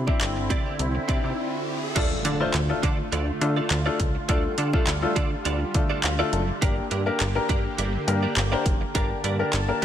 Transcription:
Already playing: analog synth bass C3, supersaw synth D3 C4 E4, riser
0.07 grand piano C4 D4 E4, clean electric guitar C4 E4 G4 D5, kick
0.21 analog synth bass G1, clap, closed hi-hat
0.36 muted clean electric guitar stroke
0.50 analog synth bass C3, clean electric guitar C4 E4 G4 D5, kick, closed hi-hat
0.65 clean electric guitar C4 E4 G4 D5
0.79 analog synth bass C2, muted clean electric guitar stroke, closed hi-hat
0.95 muted clean electric guitar stroke
1.08 analog synth bass C3, clean electric guitar C4 E4 G4 D5, grand piano C4 D4 E4, kick, closed hi-hat
1.24 analog synth bass C3, clean electric guitar C4 E4 G4 D5
1.95 analog synth bass D2, supersaw synth D3 A3 F4, grand piano A3 D4 F4 A4, clean electric guitar D4 F4 A4 D5, kick, closed hi-hat, crash, impact
2.11 muted clean electric guitar stroke
2.25 analog synth bass D3, clean electric guitar D4 F4 A4 D5, closed hi-hat
2.40 grand piano A3 D4 F4 C5, clean electric guitar D4 F4 A4 D5
2.54 analog synth bass D2, clap, closed hi-hat
2.69 grand piano A3 D4 F4 A4, muted clean electric guitar stroke
2.83 analog synth bass D3, clean electric guitar D4 F4 A4 D5, kick, closed hi-hat
2.98 muted clean electric guitar stroke
3.12 analog synth bass D2, clean electric guitar D4 F4 A4 D5, closed hi-hat
3.28 muted clean electric guitar stroke
3.41 analog synth bass D3, grand piano A3 D4 F4 A4, muted clean electric guitar stroke, closed hi-hat
3.56 clean electric guitar D4 F4 A4 D5
3.70 analog synth bass D2, clap, closed hi-hat
3.86 grand piano A3 D4 F4 A4, clean electric guitar D4 F4 A4 D5
4.00 analog synth bass C#2, muted clean electric guitar stroke, kick, closed hi-hat
4.15 muted clean electric guitar stroke
4.28 analog synth bass D2, supersaw synth G3, grand piano A3 D4 F4 A4, clean electric guitar D4 F4 A4 D5, kick, closed hi-hat
4.44 muted clean electric guitar stroke
4.58 analog synth bass D3, clean electric guitar D4 F4 A4 D5, closed hi-hat
4.73 grand piano A3 D4 F4 A4, clean electric guitar D4 F4 A4 D5, kick
4.87 analog synth bass D2, clap, closed hi-hat
5.02 grand piano A3 D4 F4 A4, muted clean electric guitar stroke
5.16 analog synth bass D3, clean electric guitar D4 F4 A4 D5, kick, closed hi-hat
5.31 muted clean electric guitar stroke
5.45 analog synth bass D2, clean electric guitar D4 F4 A4 D5, closed hi-hat
5.61 muted clean electric guitar stroke
5.74 analog synth bass D3, grand piano A3 D4 F4 A4, muted clean electric guitar stroke, kick, closed hi-hat
5.90 clean electric guitar D4 F4 A4 D5
6.03 analog synth bass D2, grand piano F5, clap, closed hi-hat
6.19 grand piano A3 D4 F4 A4, clean electric guitar D4 F4 A4 D5
6.33 analog synth bass F#1, grand piano A5, closed hi-hat
6.48 muted clean electric guitar stroke
6.61 analog synth bass G1, grand piano A#3 D4 G4 A#4, supersaw synth A#3 G4, clean electric guitar D4 G4 A#4 D5, kick, closed hi-hat
6.77 muted clean electric guitar stroke
6.91 analog synth bass G2, clean electric guitar D4 G4 A#4 D5, closed hi-hat
7.06 grand piano A#3 D4 G4 A#4, clean electric guitar D4 G4 A#4 D5
7.20 analog synth bass G1, clap, closed hi-hat
7.35 grand piano A#3 D4 G4 A#4, muted clean electric guitar stroke
7.49 analog synth bass G2, clean electric guitar D4 G4 A#4 D5, kick, closed hi-hat
7.65 muted clean electric guitar stroke
7.78 analog synth bass G1, clean electric guitar D4 G4 A#4 D5, closed hi-hat
7.94 muted clean electric guitar stroke
8.07 analog synth bass G2, grand piano A#3 D4 G4 A#4, muted clean electric guitar stroke, closed hi-hat
8.23 clean electric guitar D4 G4 A#4 D5
8.36 analog synth bass G1, muted clean electric guitar stroke, clap, closed hi-hat
8.52 grand piano A#3 D4 G4 C5, clean electric guitar D4 G4 A#4 D5
8.66 analog synth bass F#1, muted clean electric guitar stroke, kick, closed hi-hat
8.81 muted clean electric guitar stroke
8.95 analog synth bass G1, grand piano A#3 D4 G4 A#4, clean electric guitar D4 G4 A#4 D5, supersaw synth A5, kick, closed hi-hat
9.10 muted clean electric guitar stroke
9.24 analog synth bass G2, clean electric guitar D4 G4 A#4 D5, closed hi-hat
9.39 grand piano A#3 D4 G4 A#4, clean electric guitar D4 G4 A#4 D5
9.53 analog synth bass G1, clap, closed hi-hat
9.68 grand piano A#3 D4 G4 A#4, muted clean electric guitar stroke

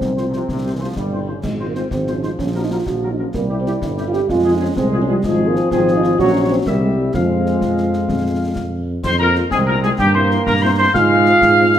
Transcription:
Already playing: euphonium C4
0.01 tuba C2, trombone section G#2, concert bass drum, snare
0.17 french horn section F3 G#3 F4, trumpet section C5, snare
0.27 trombone section A#2
0.33 trombone section C3, french horn section F3 G#3 F4, trumpet section C5, snare
0.49 tuba C2, trombone section C3, concert bass drum, snare
0.66 french horn section G3 C4 E4, trumpet section C5
0.74 trombone section E3
0.81 trombone section F3, french horn section G3 C4 E4, trumpet section C5
0.96 tuba G1, trombone section G3, concert bass drum, snare
1.12 french horn section G3 C4 E4, trumpet section C5
1.28 trombone section C#3, french horn section G3 C4 E4, trumpet section C5
1.43 tuba G#1, euphonium G#3, concert bass drum, snare, crash
1.60 french horn section G#3 C4 F4, trumpet section C5
1.68 euphonium A#3
1.75 french horn section G#3 C4 F4, euphonium C4, trumpet section C5, snare
1.91 tuba G#1, trombone section F3, euphonium C4, concert bass drum, snare
2.07 french horn section G#3 C4 F4, trumpet section C5, snare
2.16 euphonium C#4
2.23 french horn section G#3 C4 F4, euphonium D#4, trumpet section C5, snare
2.39 tuba A#1, euphonium C#4, concert bass drum, snare
2.55 french horn section F#3 C#4 F#4, trumpet section A#4
2.63 euphonium D#4
2.71 french horn section F#3 C#4 F#4, euphonium F4, trumpet section A#4
2.86 tuba A#1, euphonium F#4, concert bass drum, snare
3.02 french horn section F#3 C#4 F#4, trumpet section A#4
3.11 euphonium D#4
3.19 french horn section F#3 C#4 F#4, euphonium C#4, trumpet section A#4
3.34 tuba C2, trombone section G3, euphonium A#3, concert bass drum, snare
3.50 french horn section G3 C4 E4, trumpet section G4
3.60 euphonium C4
3.65 french horn section G3 C4 E4, euphonium E4, trumpet section G4, snare
3.82 tuba G1, euphonium E4, concert bass drum, snare
3.97 french horn section G3 C4 E4, trumpet section G4, snare
4.08 euphonium F4
4.13 french horn section G3 C4 E4, euphonium G4, trumpet section G4, snare
4.28 tuba F2, trombone section G#3, euphonium F4, concert bass drum, snare
4.45 french horn section F3 C4 F4, trumpet section G#4
4.54 euphonium D#4
4.61 french horn section F3 C4 F4, euphonium C#4, trumpet section G#4
4.75 tuba C2, trombone section G#3, euphonium C4, concert bass drum, snare
4.92 french horn section F3 C4 F4, trumpet section G#4
5.02 euphonium C#4
5.08 french horn section F3 C4 F4, euphonium G3, trumpet section G#4
5.23 tuba G#1, trombone section F3, french horn section F3 C4 F4, euphonium G#3, trumpet section G#4, concert bass drum, snare, crash
5.48 euphonium A#3
5.56 euphonium C4, snare
5.71 tuba G#1, french horn section F3 C4 F4, trombone section F3, euphonium C4, trumpet section G#4, concert bass drum, snare
5.88 snare
5.97 euphonium D#4
6.04 euphonium F4, snare
6.18 tuba A#1, trombone section F#3, french horn section A#3 C#4 F#4, euphonium F#4, trumpet section C#5, concert bass drum, snare
6.35 euphonium C#4
6.43 french horn section G#3, trumpet section C#5
6.51 euphonium C4
6.66 tuba C2, trombone section G3, french horn section G3 C4 G4, euphonium A#3, trumpet section E5, concert bass drum, snare
6.82 euphonium G#3
6.99 euphonium G3
7.14 tuba F2, euphonium F3, french horn section G#3 C4 F4, trombone section G#3, trumpet section F5, concert bass drum, snare
7.46 snare
7.61 tuba F2, concert bass drum, snare
7.78 snare
7.93 snare
8.09 tuba F2, concert bass drum, snare
8.56 tuba F2, concert bass drum, snare
9.04 tuba F2, euphonium C4, trumpet section C5, piccolo C6, concert bass drum, snare, crash
9.19 french horn section G#3 C4 F4, euphonium A#3, trumpet section A#4, piccolo A#5
9.35 french horn section G#3 C4 F4, snare
9.51 tuba C2, euphonium G#3, trombone section C4, trumpet section G#4, piccolo G#5, concert bass drum, snare
9.67 french horn section G#3 C4 F4, euphonium A#3, trumpet section A#4, piccolo A#5
9.83 euphonium G#3, french horn section G#3 C4 F4, trumpet section G#4, piccolo G#5, snare
9.98 tuba G2, euphonium G3, trombone section A#3, trumpet section G4, piccolo G5, concert bass drum, snare
10.15 french horn section A#3 C4 E4, euphonium C4, trumpet section C5, piccolo C6
10.31 french horn section A#3 C4 E4, snare
10.46 tuba G2, euphonium A#3, trumpet section A#4, piccolo A#5, concert bass drum, snare
10.62 french horn section A#3 C4 E4, euphonium C4, trumpet section C5, piccolo C6
10.78 french horn section A#3 C4 E4, euphonium C4, trumpet section C5, piccolo C6
10.94 tuba G#2, trombone section G#3, euphonium F4, trumpet section F5, piccolo F6, concert bass drum, snare
11.11 french horn section G#3 C4 F4
11.26 french horn section G#3 C4 F4, snare
11.41 tuba G#2, concert bass drum, snare
11.59 french horn section G#3 C4 F4
11.73 french horn section G#3 C4 F4, snare

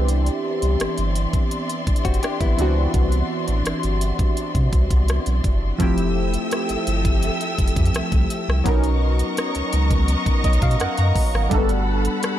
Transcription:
Already playing: sub bass C2, synth keys E3 B3 C4 D4 G4, string section D5 E5 C6
0.08 closed hi-hat
0.26 closed hi-hat
0.62 sub bass C2, closed hi-hat
0.80 sub bass G1, cross-stick, closed hi-hat
0.98 sub bass G1, closed hi-hat
1.16 closed hi-hat
1.33 kick, closed hi-hat
1.51 closed hi-hat
1.69 closed hi-hat
1.87 sub bass F#1, kick, closed hi-hat
1.96 closed hi-hat
2.05 sub bass F#1, clean electric guitar C4 F#4, kick, closed hi-hat
2.14 closed hi-hat
2.23 clean electric guitar D4 G4, cross-stick, closed hi-hat
2.40 sub bass A1, clean electric guitar B3 E4, kick, closed hi-hat
2.57 sub bass C#2, synth keys E3 B3 C4 D4, closed hi-hat
2.61 synth keys F#4
2.94 sub bass C2, kick, closed hi-hat
3.12 closed hi-hat
3.48 sub bass A1, closed hi-hat
3.66 sub bass G1, cross-stick, closed hi-hat
3.83 sub bass G1, closed hi-hat
4.01 closed hi-hat
4.19 kick, closed hi-hat
4.37 closed hi-hat
4.55 sub bass C3, kick, closed hi-hat
4.73 sub bass C2, kick, closed hi-hat
4.91 sub bass C2, kick, closed hi-hat
5.08 cross-stick, closed hi-hat
5.26 sub bass B1, closed hi-hat
5.44 sub bass F#1, kick, closed hi-hat
5.78 sub bass F1, synth keys F3 A3 C4 E4, string section A4 E5 G5 E6, kick, closed hi-hat
5.83 synth keys G4
5.98 closed hi-hat
6.34 closed hi-hat
6.51 cross-stick, closed hi-hat
6.69 sub bass G1, closed hi-hat
6.87 sub bass G1, closed hi-hat
7.05 kick, closed hi-hat
7.23 closed hi-hat
7.41 closed hi-hat
7.58 sub bass F1, kick, closed hi-hat
7.68 closed hi-hat
7.76 sub bass F2, kick, closed hi-hat
7.85 closed hi-hat
7.94 sub bass C2, cross-stick, closed hi-hat
8.12 sub bass C2, kick, closed hi-hat
8.30 closed hi-hat
8.48 sub bass C2, cross-stick
8.64 sub bass B1, synth keys F#3 B3 C#4 D#4, string section B3 D#5 A#5 C#6, kick, closed hi-hat
8.68 synth keys A#4
8.84 closed hi-hat
9.19 closed hi-hat
9.37 cross-stick, closed hi-hat
9.55 sub bass C#2, closed hi-hat
9.73 sub bass C#2, closed hi-hat
9.91 kick, closed hi-hat
10.08 closed hi-hat
10.26 kick, closed hi-hat
10.44 sub bass B1, synth keys D#5, kick, closed hi-hat
10.53 closed hi-hat
10.62 sub bass B2, synth keys F5, kick, closed hi-hat
10.71 closed hi-hat
10.80 sub bass F#2, synth keys F#5, cross-stick, closed hi-hat
10.97 sub bass F#2, synth keys A#5, closed hi-hat
11.16 kick, open hi-hat
11.34 sub bass G#1, cross-stick
11.49 sub bass G1, synth keys G3 A3 D4 F#4, string section A4 F#5 A5 B5, kick, closed hi-hat
11.54 synth keys B3 A4
11.69 closed hi-hat
12.05 closed hi-hat
12.23 cross-stick, closed hi-hat

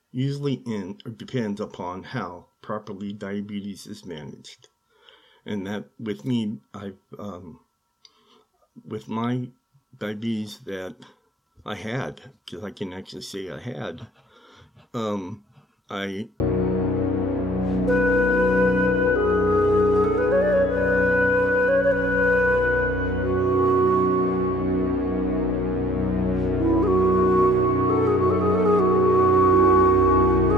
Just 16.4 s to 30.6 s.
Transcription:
Already playing: synth drone B1 F#2, singing bowl F#4
17.87 bass flute B4
19.16 bass flute G#4
20.04 bass flute A4
20.18 bass flute B4
20.32 bass flute C#5
20.41 bass flute D5
20.53 bass flute C#5
20.68 bass flute B4
20.94 synth drone B1 F#2
21.68 bass flute C#5
21.84 bass flute C#5
21.92 bass flute B4
23.20 bass flute F#4
26.59 bass flute E4
26.83 bass flute G#4
26.87 bass flute F#4
27.90 bass flute A4
28.07 bass flute G#4
28.19 bass flute F#4
28.31 bass flute A4
28.41 bass flute G#4
28.55 bass flute A4
28.66 bass flute G#4
28.79 bass flute F#4
29.52 singing bowl E4
30.50 bass flute G#4

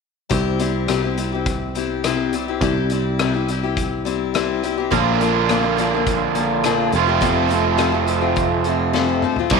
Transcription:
0.29 picked electric bass C2, steel-string acoustic guitar C3 G3 C4 E4 G4, kick, closed hi-hat
0.59 steel-string acoustic guitar G3 C4 E4 G4, closed hi-hat
0.88 steel-string acoustic guitar C3 G3 C4 E4 G4, cross-stick, closed hi-hat
1.03 steel-string acoustic guitar C4 E4 G4
1.17 steel-string acoustic guitar G3 C4 E4 G4, closed hi-hat
1.33 steel-string acoustic guitar C4 E4 G4
1.46 kick, closed hi-hat
1.75 steel-string acoustic guitar G3 C4 E4 G4, closed hi-hat
2.04 steel-string acoustic guitar C3 G3 C4 E4 G4, cross-stick, closed hi-hat
2.33 steel-string acoustic guitar G3 C4 E4 G4, closed hi-hat
2.48 steel-string acoustic guitar C4 E4 G4
2.61 picked electric bass C2, steel-string acoustic guitar C3 G3 C4 E4 G4, kick, closed hi-hat
2.90 steel-string acoustic guitar G3 C4 E4 G4, closed hi-hat
3.19 steel-string acoustic guitar C3 G3 C4 E4 G4, cross-stick, closed hi-hat
3.34 steel-string acoustic guitar C4 E4 G4
3.48 steel-string acoustic guitar G3 C4 E4 G4, closed hi-hat
3.63 steel-string acoustic guitar C4 E4 G4
3.77 kick, closed hi-hat
4.05 steel-string acoustic guitar G3 C4 E4 G4, closed hi-hat
4.34 steel-string acoustic guitar C3 G3 C4 E4 G4, cross-stick, closed hi-hat
4.63 steel-string acoustic guitar G3 C4 E4 G4, closed hi-hat
4.77 steel-string acoustic guitar C4 E4 G4
4.91 picked electric bass A#1, steel-string acoustic guitar A#2 F3 A#3 D4 F4, overdriven electric guitar D3, kick, closed hi-hat
5.20 steel-string acoustic guitar F3 A#3 D4 F4, closed hi-hat
5.49 steel-string acoustic guitar A#2 F3 A#3 D4 F4, cross-stick, closed hi-hat
5.63 steel-string acoustic guitar A#3 D4 F4
5.77 steel-string acoustic guitar F3 A#3 D4 F4, closed hi-hat
5.94 steel-string acoustic guitar A#3 D4 F4
6.06 kick, closed hi-hat
6.35 steel-string acoustic guitar F3 A#3 D4 F4, closed hi-hat
6.64 steel-string acoustic guitar A#2 F3 A#3 D4 F4, cross-stick, closed hi-hat
6.92 picked electric bass F1, overdriven electric guitar F2, steel-string acoustic guitar F3 A3 C4 F4, closed hi-hat
6.96 overdriven electric guitar C3 F3 C4
7.07 steel-string acoustic guitar F3 A3 C4 F4
7.21 steel-string acoustic guitar F2 C3 F3 A3 C4 F4, kick, closed hi-hat
7.47 steel-string acoustic guitar F3 A3 C4 F4, closed hi-hat
7.78 steel-string acoustic guitar F2 C3 F3 A3 C4 F4, cross-stick, closed hi-hat
7.92 steel-string acoustic guitar F3 A3 C4 F4
8.07 steel-string acoustic guitar F3 A3 C4 F4, closed hi-hat
8.21 steel-string acoustic guitar F3 A3 C4 F4
8.36 kick, closed hi-hat
8.64 steel-string acoustic guitar F3 A3 C4, closed hi-hat
8.68 steel-string acoustic guitar F4
8.93 steel-string acoustic guitar F2 C3 F3 A3 C4 F4, snare
9.22 steel-string acoustic guitar F3 A3 C4 F4, mid tom
9.36 steel-string acoustic guitar A3 C4 F4, floor tom
9.41 steel-string acoustic guitar F3
9.50 picked electric bass C2, steel-string acoustic guitar C3 G3 C4 E4, overdriven electric guitar E3, kick, crash
9.54 steel-string acoustic guitar G4

